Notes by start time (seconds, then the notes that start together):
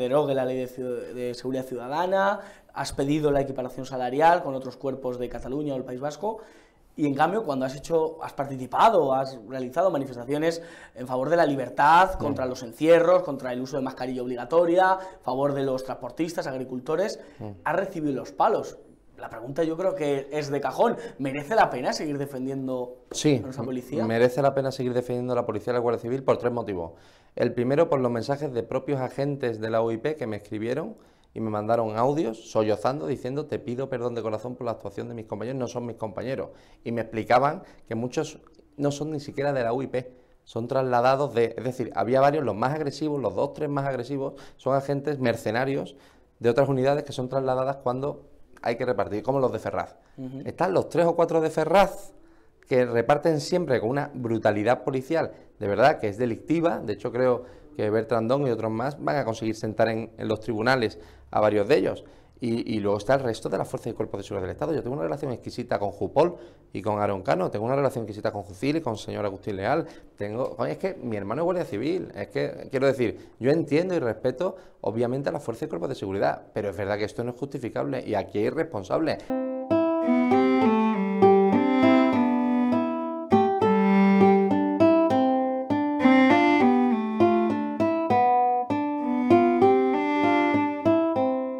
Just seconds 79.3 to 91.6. Already playing: C4
79.71 E4
80.03 B3
80.31 C4 G4
80.61 A3 A4
80.95 G3
81.22 G4
81.52 C4 D4
81.83 E4
82.13 B3 D4
82.72 E4
83.31 A3 G4
83.61 G3 A4
84.21 G4
84.51 D4
84.80 E4
85.10 C4
85.70 D4
86.00 C4
86.30 D4 F4
86.60 B3 G4
86.92 A3
87.20 F4
87.50 D4
87.80 E4
88.10 B3
88.70 D4
89.01 B3
89.30 F4
89.62 C4 G4
89.93 D4
90.23 F4
90.54 D4
90.85 E4
91.16 C4